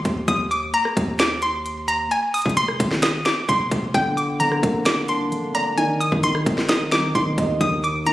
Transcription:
Already playing: C6, downlifter
0.05 D#2, kick, closed hi-hat
0.28 D#2 D#6, kick, closed hi-hat
0.51 D6, closed hi-hat
0.74 A#5, closed hi-hat
0.85 cross-stick
0.97 D#2, kick, closed hi-hat
1.19 D6, finger snap, snare, closed hi-hat
1.42 C6, closed hi-hat
1.66 closed hi-hat
1.88 A#5, closed hi-hat
2.11 G#5, closed hi-hat
2.34 D#6, closed hi-hat, open hi-hat
2.42 F1, kick, closed hi-hat
2.49 closed hi-hat
2.57 F1 C6, closed hi-hat
2.68 cross-stick
2.80 G#1, kick, closed hi-hat
2.91 snare
3.02 D#6, finger snap, snare, closed hi-hat
3.25 D6, finger snap, snare, closed hi-hat
3.49 F1 C6, kick, closed hi-hat
3.71 F1, kick, closed hi-hat
3.94 G1 D3 G5, kick, closed hi-hat
4.17 D6, closed hi-hat
4.40 D3 A#5, closed hi-hat
4.52 cross-stick
4.63 G1 A#3, kick, closed hi-hat
4.85 D3 D6, finger snap, snare, closed hi-hat
5.08 D4 C6, closed hi-hat
5.32 D3, closed hi-hat
5.55 D5 A#5, closed hi-hat
5.78 D#3 G#5, closed hi-hat
6.01 D#6, closed hi-hat
6.12 C2, kick
6.23 G#1 D#3 C6, closed hi-hat
6.35 cross-stick
6.46 G#1 C4, kick, closed hi-hat
6.58 snare
6.69 D#3 D#6, finger snap, snare, closed hi-hat
6.91 C2 D#4 D6, finger snap, snare, closed hi-hat
7.03 G#1
7.15 G#1 D#3 C6, kick, closed hi-hat
7.38 D#2 D#5, kick, closed hi-hat
7.60 D#2 D#3 D#6, kick, closed hi-hat
7.84 D6, closed hi-hat
8.06 D#3 A#5, closed hi-hat

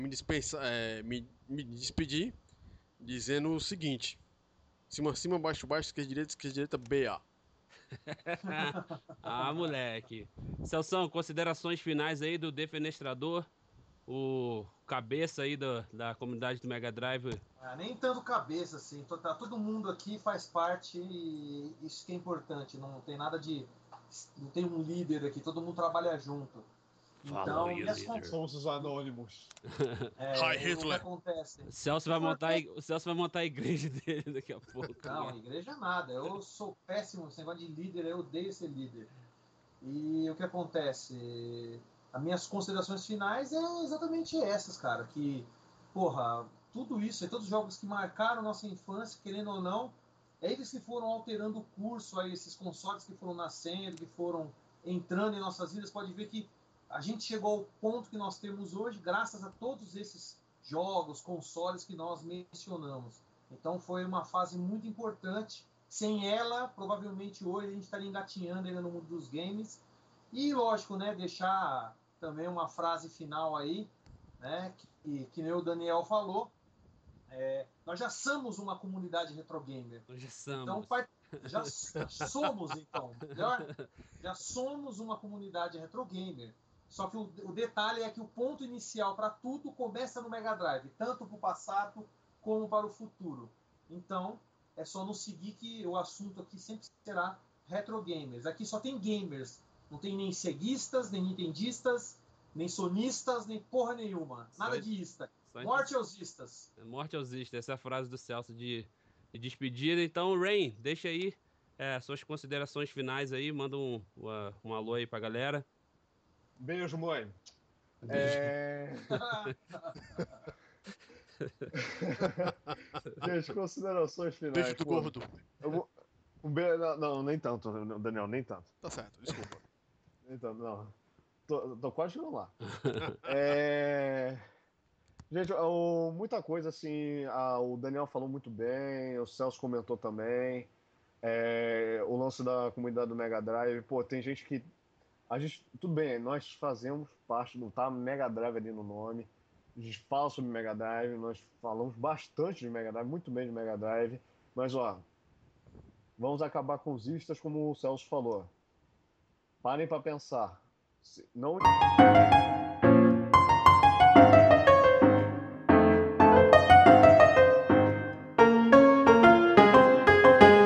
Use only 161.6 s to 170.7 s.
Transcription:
161.65 A#5
161.81 G#5
161.98 G#2 D#3 C4 F#5
162.15 F5
162.32 G#5
162.83 A#2 F3 C#4
163.34 C6
163.49 A#5
163.66 C6
163.83 G#5
164.00 F#5
164.15 G#2 D#3 C4 F5
164.33 E5
164.51 D#5
164.67 C#5
164.84 C5
165.02 G#2 D#3 C4
165.69 F2 D#3 A3
166.20 F2 D#3 A3 A5
166.32 B4
166.36 C5
166.53 D#5
166.70 F#5
166.86 G#2 D#3 C4 F5
167.03 E5
167.20 D#5
167.36 C5
167.69 G#2 D#3 C4
168.38 A#3 A#4 A#5
168.72 C#4 C#5 C#6
169.06 A#3 A#4 A#5
169.23 F4 F5 F6
169.57 G#3 G#4 G#5
169.73 C4 C5 C6
170.07 G#4 G#5 G#6
170.24 C4 C5 C6
170.41 G#3 G#4 G#5

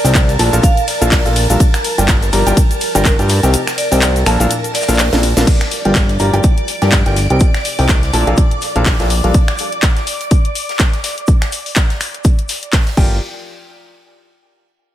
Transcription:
Already playing: A#4 D5 A5
0.04 C2 C3 D#4 G4 A#4 C5 G5, open hi-hat, shaker
0.15 kick, snare, clap, closed hi-hat, ride, shaker
0.28 snare, closed hi-hat, shaker
0.39 A#1 A#2 D4 F4 A4 A#4 A5, open hi-hat, ride, shaker
0.53 A#1 A#2 D4 F4 A4 A#4 F5, closed hi-hat, shaker
0.63 F5, kick, closed hi-hat, ride, shaker
0.77 closed hi-hat, shaker
0.88 D5, snare, open hi-hat, ride, shaker
1.01 A#1 A#2 D4 F4 A4 A#4 F5, closed hi-hat, shaker
1.12 kick, snare, clap, closed hi-hat, open hi-hat, ride, shaker
1.25 A#1 A#2 D4 F4 A4 A#4 F5, snare, closed hi-hat, shaker
1.36 open hi-hat, ride, shaker
1.50 A#1 G3 D4 F4 A4 A#4 F5, closed hi-hat, shaker
1.60 kick, closed hi-hat, ride, shaker
1.73 finger snap, snare, closed hi-hat, shaker
1.84 open hi-hat, ride, shaker
1.98 G1 G3 F4 G4 A#4 D5 G5, closed hi-hat, shaker
2.08 kick, snare, clap, closed hi-hat, ride, shaker
2.22 snare, closed hi-hat, shaker
2.33 G1 G3 F4 G4 A#4 D5 A#5, open hi-hat, ride, shaker
2.46 G1 G3 F4 G4 A#4 D5 G5, closed hi-hat, shaker
2.57 kick, closed hi-hat, ride, shaker
2.71 closed hi-hat, shaker
2.81 open hi-hat, ride, shaker
2.94 G1 G3 F4 G4 A#4 D5 G5, snare, closed hi-hat, shaker
3.05 kick, snare, clap, closed hi-hat, ride, shaker
3.19 G2 F4 G4 A#4 D5 G5, snare, closed hi-hat, shaker
3.29 snare, open hi-hat, ride, shaker
3.43 C2 C3 D#4 G4 A#4 C5 G5, snare, closed hi-hat, shaker
3.54 closed hi-hat, ride, shaker
3.67 finger snap, snare, closed hi-hat, shaker
3.78 D5, open hi-hat, ride, shaker
3.92 C2 C3 D#4 G4 A#4 C5 G5, open hi-hat, shaker
4.02 snare, clap, closed hi-hat, ride, shaker
4.16 snare, closed hi-hat, shaker
4.26 A#1 A#2 D4 F4 A4 A#4 A5, finger snap, open hi-hat, ride, shaker
4.40 A#1 A#2 D4 F4 A4 A#4 F5, closed hi-hat, shaker
4.51 closed hi-hat, ride, shaker
4.64 closed hi-hat, shaker
4.74 D5, snare, open hi-hat, ride, shaker
4.81 snare, shaker
4.88 A#1 A#2 D4 F4 A4 A#4 F5, snare, closed hi-hat, shaker
4.93 snare, shaker
4.98 snare, clap, closed hi-hat, open hi-hat, ride, shaker
5.13 A#1 A#2 D4 F4 A4 A#4 F5, snare, closed hi-hat, shaker
5.23 open hi-hat, ride, shaker
5.37 A#1 G3 D4 F4 A4 A#4 F5, snare, closed hi-hat, shaker
5.47 D5 D6, kick, closed hi-hat, crash, shaker
5.60 finger snap, snare, closed hi-hat
5.71 open hi-hat, shaker
5.85 G1 G3 F4 G4 A#4 D5 G5, closed hi-hat
5.95 kick, snare, clap, closed hi-hat, shaker
6.09 snare, closed hi-hat
6.19 G1 G3 F4 G4 A#4 D5 A#5, open hi-hat, shaker
6.33 G1 G3 F4 G4 A#4 D5 G5, closed hi-hat
6.44 kick, closed hi-hat, shaker
6.58 closed hi-hat
6.68 open hi-hat, shaker
6.82 G2 G3 F4 G4 A#4 D5 G5, snare, closed hi-hat
6.92 kick, snare, clap, closed hi-hat, shaker
7.06 G1 F4 G4 A#4 D5 G5, snare, closed hi-hat
7.16 snare, open hi-hat, shaker
7.30 C2 C3 D#4 G4 A#4 C5 G5, closed hi-hat
7.40 kick, closed hi-hat, shaker
7.54 finger snap, snare, closed hi-hat
7.65 open hi-hat, shaker
7.79 C2 C3 D#4 G4 A#4 C5 G5, open hi-hat
7.89 kick, snare, clap, closed hi-hat, shaker
8.03 snare, closed hi-hat
8.13 A#1 A#2 D4 F4 A4 A#4 A5, open hi-hat, shaker
8.27 A#1 A#2 D4 F4 A4 A#4 F5, closed hi-hat
8.37 kick, closed hi-hat, shaker
8.51 closed hi-hat
8.61 snare, open hi-hat, shaker
8.76 A#1 A#2 D4 F4 A4 A#4 F5, closed hi-hat
8.86 kick, snare, clap, closed hi-hat, open hi-hat
9.00 A#1 A#2 D4 F4 A4 A#4 F5, snare, closed hi-hat
9.10 open hi-hat, shaker
9.24 A#1 G3 D4 F4 A4 A#4 F5, closed hi-hat
9.34 kick, closed hi-hat, shaker
9.48 finger snap, snare, closed hi-hat
9.58 open hi-hat, shaker
9.72 closed hi-hat
9.82 kick, snare, clap, closed hi-hat, shaker
9.97 snare, closed hi-hat
10.07 open hi-hat, shaker
10.21 closed hi-hat
10.31 kick, closed hi-hat, shaker
10.45 closed hi-hat
10.55 open hi-hat, shaker
10.69 snare, closed hi-hat
10.79 kick, snare, clap, closed hi-hat, shaker
10.93 snare, closed hi-hat
11.04 snare, open hi-hat, shaker
11.18 closed hi-hat
11.27 kick, closed hi-hat, shaker
11.41 finger snap, snare, closed hi-hat
11.52 open hi-hat, shaker
11.66 open hi-hat
11.75 kick, snare, clap, closed hi-hat, shaker
11.90 snare, closed hi-hat
12.01 finger snap, open hi-hat, shaker
12.14 closed hi-hat
12.24 kick, closed hi-hat, shaker
12.39 closed hi-hat
12.49 snare, open hi-hat, shaker
12.63 closed hi-hat
12.73 kick, snare, clap, closed hi-hat, open hi-hat
12.87 snare, closed hi-hat
12.97 G1 F4 G4 A#4 D5 G5, kick, crash

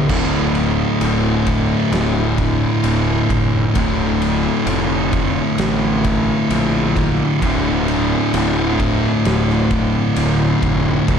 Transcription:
0.09 D1 D2 A2 D3, kick, crash
0.55 ride
1.01 D1, ride
1.47 kick, ride
1.91 D1, snare, ride
2.38 kick, ride
2.83 D1, ride
3.30 F1, kick, ride
3.75 D1 D2 A2 D3, kick, ride
4.22 ride
4.66 F1, ride
5.13 kick, ride
5.58 A1, snare, ride
6.04 kick, ride
6.50 A#1, ride
6.96 kick, ride
7.41 D1 D2 A2 D3, kick, ride
7.88 ride
8.33 D1, ride
8.79 kick, ride
9.25 D1, snare, ride
9.50 snare
9.71 kick, ride
10.16 D1, ride
10.62 F1, kick, ride
11.08 D1 D2 A2 D3, kick, ride

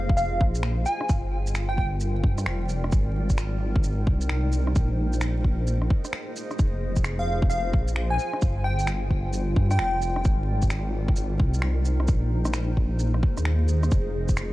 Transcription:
Already playing: F1 F4 C5 D#5
0.09 G5, kick
0.17 F5, shaker
0.41 A#1, kick
0.55 shaker
0.63 finger snap
0.86 G#5, shaker
1.01 cross-stick
1.09 G1, kick, shaker
1.21 A#4
1.39 D5
1.47 shaker
1.55 finger snap, shaker
1.69 G5
1.77 G5, kick
2.01 shaker
2.24 G2, kick
2.38 cross-stick, shaker
2.46 F1, finger snap
2.69 shaker
2.84 cross-stick
2.92 G#1, kick, shaker
3.30 D#4, kick, shaker
3.38 finger snap, shaker
3.65 C5
3.76 kick
3.84 shaker
4.07 C2, kick
4.21 shaker
4.29 C2, finger snap
4.52 shaker
4.67 cross-stick
4.75 A#1 A#3, kick, shaker
5.06 F4
5.13 D#5, shaker
5.21 finger snap, shaker
5.45 kick
5.67 shaker
5.82 cross-stick
5.90 kick
6.05 cross-stick, shaker
6.13 finger snap
6.36 shaker
6.51 cross-stick, shaker
6.59 F1, kick, shaker
6.95 G5, kick, shaker
7.04 finger snap, shaker
7.19 F5
7.42 kick
7.50 F5, shaker
7.73 A#1, kick
7.88 shaker
7.96 finger snap
8.10 G#5
8.19 shaker
8.33 cross-stick
8.42 G1, kick, shaker
8.64 G5
8.79 shaker
8.87 finger snap, shaker
9.08 A#4, kick
9.33 shaker
9.56 G2, kick
9.71 G5, cross-stick, shaker
9.79 F1, finger snap
10.02 shaker
10.16 cross-stick
10.25 G#1, kick, shaker
10.60 D#4, kick, shaker
10.70 finger snap, shaker
11.08 C5, kick
11.16 shaker
11.40 C2, kick
11.54 shaker
11.62 C2, finger snap
11.85 shaker
12.00 cross-stick
12.08 A#1 A#3, kick, shaker
12.35 F4 G#4
12.45 cross-stick, shaker
12.54 finger snap, shaker
12.77 kick
12.93 D#5
12.99 shaker
13.14 cross-stick
13.23 kick
13.37 D#2, cross-stick, shaker
13.45 finger snap
13.68 D#2, shaker
13.83 cross-stick, shaker
13.91 F1, kick, shaker
14.29 kick, shaker
14.37 finger snap, shaker

